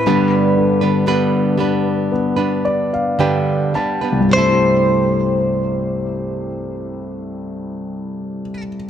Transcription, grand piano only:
<<
  \new Staff \with { instrumentName = "Grand piano" } { \time 4/4 \key c \major \tempo 4 = 52 r2 r8 d''16 f''16 g''8 a''8 | r1 | }
  \new Staff \with { instrumentName = "Grand piano" } { \time 4/4 \key c \major g,8 d8 b8 d'8 b4 g'4 | <c, g, c a e' g'>1 | }
>>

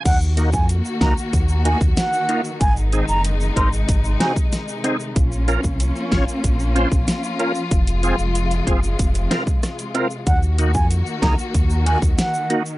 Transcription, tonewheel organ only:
\new Staff \with { instrumentName = "Tonewheel organ" } { \time 4/4 \key ees \dorian \tempo 4 = 94 r8 <bes ees' ges'>8 r8 <bes ees' ges'>8 r8 <bes ees' ges'>8 r8 <bes ees' f'>8 | r8 <c' ees' aes'>8 r8 <c' ees' bes'>8 r8 <c' ees' ges'>8 r8 <c' ees' aes'>8 | r8 <des' f' bes'>8 r8 <des' f' des''>8 r8 <des' f' c''>8 r8 <des' f' bes'>8 | r8 <c' f' aes'>8 r8 <c' f' aes'>8 r8 <c' f' bes'>8 r8 <c' f' bes'>8 |
r8 <bes ees' ges'>8 r8 <bes ees' aes'>8 r8 <bes ees' ges'>8 r8 <bes ees' ges'>8 | }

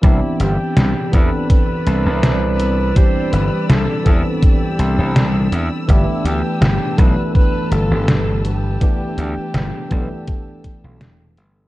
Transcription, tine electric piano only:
\new Staff \with { instrumentName = "Tine electric piano" } { \time 4/4 \key c \lydian \tempo 4 = 82 <e b c' d' g'>4. <e b c' d' a'>2~ <e b c' d' a'>8 | <e g c' d' g'>4. <e b c' d' a'>2~ <e b c' d' a'>8 | <e a b d' g'>4. <e a b d' a'>2~ <e a b d' a'>8 | <e a b d' g'>4. <e a b d' a'>2~ <e a b d' a'>8 | }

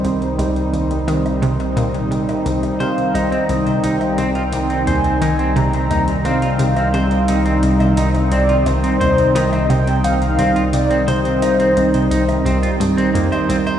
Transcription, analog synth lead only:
\new Staff \with { instrumentName = "Analog synth lead" } { \time 4/4 \key c \minor \tempo 4 = 87 r1 | f''8 ees''4 g''8 g''4 aes''4 | bes''4 f''2~ f''8 r8 | d''8 c''4 ees''8 g''8 f''4 d''8 |
c''2. r4 | }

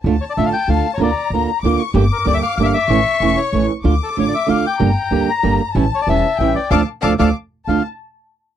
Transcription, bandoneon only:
\new Staff \with { instrumentName = "Bandoneon" } { \time 3/4 \key d \minor \tempo 4 = 189 r8 cis''16 d''16 e''16 f''16 g''8 f''8. cis''16 | d''4 r2 | r8 bes'16 bes'16 d''16 e''16 f''8 f''32 e''32 f''16 e''8~ | e''4. cis''4 r8 |
r8 a'16 a'16 cis''16 d''16 e''8 f''8 g''8~ | g''4. bes''4 r8 | r8 cis''16 d''16 e''4 e''8 d''8 | <a' d'' f''>8 r8 <a' d'' f''>8 <a' d'' f''>8 r4 |
f''8 r2 r8 | }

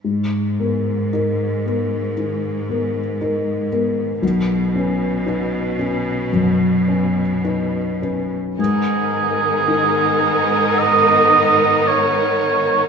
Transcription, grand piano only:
\new Staff \with { instrumentName = "Grand piano" } { \time 4/4 \key gis \minor \tempo 4 = 56 gis,8 <b ais'>8 <dis' ais'>8 <b ais'>8 dis8 <b ais'>8 <dis' ais'>8 <b ais'>8 | b,,8 <cis' b'>8 <dis' b'>8 <cis' b'>8 fis,8 <cis' b'>8 <dis' b'>8 <cis' b'>8 | gis,4 dis2. | }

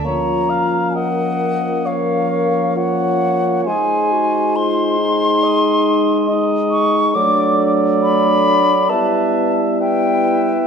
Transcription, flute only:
\new Staff \with { instrumentName = "Flute" } { \time 4/4 \key bes \minor \tempo 4 = 67 bes''4 ges''4 f''4 ges''4 | aes''4 c'''2~ c'''8 des'''8 | \key d \major d'''8 r8 b''4 a''4 g''4 | }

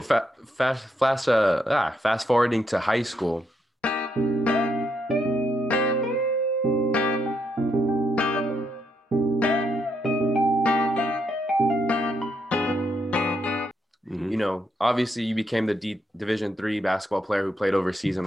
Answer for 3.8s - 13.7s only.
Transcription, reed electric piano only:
\new Staff \with { instrumentName = "Reed electric piano" } { \time 4/4 \key c \minor \tempo 4 = 97 << { r1 | r4. g''8 f''8 g''8 ees''16 d''16 c''8 | r1 | r1 | } \\ { r8 <c bes d' ees' g'>4 r8 <c bes d' ees' g'>16 <c bes c' ees' g'>4. r16 | r8 <c bes d' ees' g'>4 r8 <c bes d' ees' f'>16 <c bes d' ees' g'>4. r16 | r8 <c bes d' ees' g'>4 r8 <c bes d' ees' g'>16 <c bes d' ees' g'>4. r16 | r8 <c bes d' ees' g'>4 r8 <g, b d' f' aes'>16 <g, b d' f' b'>4. r16 | } >> }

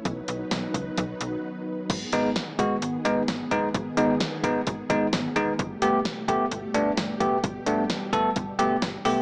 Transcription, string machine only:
\new Staff \with { instrumentName = "String machine" } { \time 4/4 \key gis \phrygian \tempo 4 = 130 << { <fis b'>1 | <dis gis'>1~ | <dis gis'>1 | <b, g'>1~ |
<b, g'>1 | } \\ { dis'1 | b1~ | b1 | a1 |
g1 | } >> }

